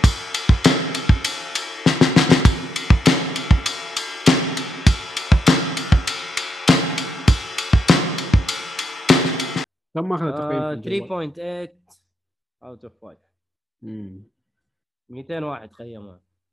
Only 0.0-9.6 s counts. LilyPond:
\new DrumStaff \with { instrumentName = "Drums" } \drummode { \time 4/4 \tempo 4 = 99 <bd cymr>8 cymr16 bd16 <cymr sn>8 cymr16 bd16 cymr8 cymr8 sn16 sn16 sn16 sn16 | <bd cymr>8 cymr16 bd16 <cymr sn>8 cymr16 bd16 cymr8 cymr8 <cymr sn>8 cymr8 | <bd cymr>8 cymr16 bd16 <cymr sn>8 cymr16 bd16 cymr8 cymr8 <cymr sn>8 cymr8 | <bd cymr>8 cymr16 bd16 <cymr sn>8 cymr16 bd16 cymr8 cymr8 <cymr sn>16 sn16 cymr16 sn16 | }